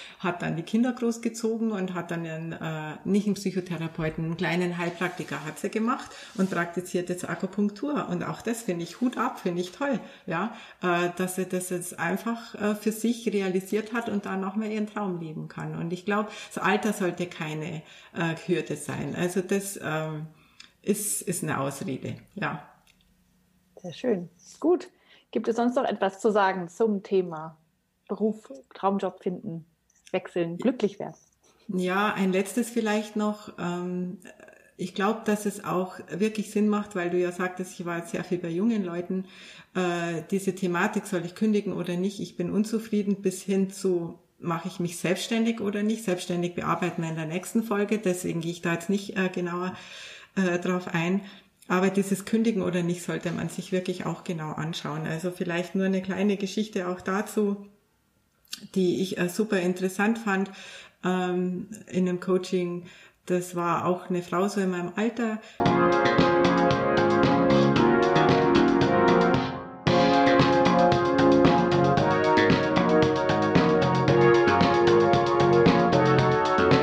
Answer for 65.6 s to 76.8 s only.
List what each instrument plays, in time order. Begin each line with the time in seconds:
Already playing: analog synth pad A#3
65.65 slap bass A#1, analog synth pad G#3 C#4, analog polysynth C#4 F4 G#4 C5, kick, closed hi-hat
65.92 closed hi-hat
66.05 slap bass A#2, closed hi-hat
66.18 kick, snare
66.44 slap bass A#1, closed hi-hat
66.57 closed hi-hat
66.71 kick, closed hi-hat
66.97 slap bass G#1, closed hi-hat
67.10 closed hi-hat
67.23 slap bass A#1, kick, snare
67.50 slap bass C#2, open hi-hat
67.63 closed hi-hat
67.75 slap bass D#2, analog synth pad D#3 F#3 A#3, analog polysynth C#4 F4 F#4 A#4, kick, closed hi-hat
68.03 closed hi-hat
68.16 slap bass D#3, closed hi-hat
68.29 kick, snare
68.42 closed hi-hat
68.55 slap bass D#2, closed hi-hat
68.68 closed hi-hat
68.81 slap bass G#1, analog polysynth C4 F4 F#4 A#4, kick, closed hi-hat
69.08 slap bass A#1, closed hi-hat
69.21 closed hi-hat
69.34 kick, crash
69.85 slap bass A#1, analog polysynth C#4 F4 G#4 C5, kick, crash
70.00 closed hi-hat
70.13 closed hi-hat
70.26 slap bass A#2, closed hi-hat
70.40 kick, snare
70.52 closed hi-hat
70.65 slap bass A#1, closed hi-hat
70.79 closed hi-hat
70.92 kick, closed hi-hat
71.05 closed hi-hat
71.18 slap bass G#1, closed hi-hat
71.32 closed hi-hat
71.45 slap bass A#1, kick, snare
71.58 closed hi-hat
71.71 slap bass F#1, closed hi-hat
71.84 closed hi-hat
71.96 slap bass G#1, analog polysynth D#4 F#4 A#4 C#5, kick, closed hi-hat
72.11 closed hi-hat
72.24 closed hi-hat
72.37 slap bass G#2, closed hi-hat
72.50 kick, snare
72.63 closed hi-hat
72.76 slap bass A#1, closed hi-hat
72.89 closed hi-hat
73.02 kick, closed hi-hat
73.16 closed hi-hat
73.29 slap bass G#1, closed hi-hat
73.42 closed hi-hat
73.55 slap bass A#1, kick, snare
73.69 closed hi-hat
73.81 slap bass F1, closed hi-hat
73.95 closed hi-hat
74.07 slap bass F#1, analog polysynth F4 G#4 A#4 C#5, kick, closed hi-hat
74.21 closed hi-hat
74.34 closed hi-hat
74.47 slap bass F#2, closed hi-hat
74.61 kick, snare
74.74 closed hi-hat
74.87 slap bass G#1, closed hi-hat
75.00 closed hi-hat
75.13 kick, closed hi-hat
75.26 closed hi-hat
75.40 slap bass F#1, closed hi-hat
75.53 closed hi-hat
75.66 slap bass A#1, kick, snare
75.79 closed hi-hat
75.91 slap bass F1, analog polysynth D#4 F#4 A4 C#5, closed hi-hat
76.06 closed hi-hat
76.19 kick, closed hi-hat
76.32 closed hi-hat
76.45 closed hi-hat
76.58 slap bass F2, closed hi-hat
76.71 kick, snare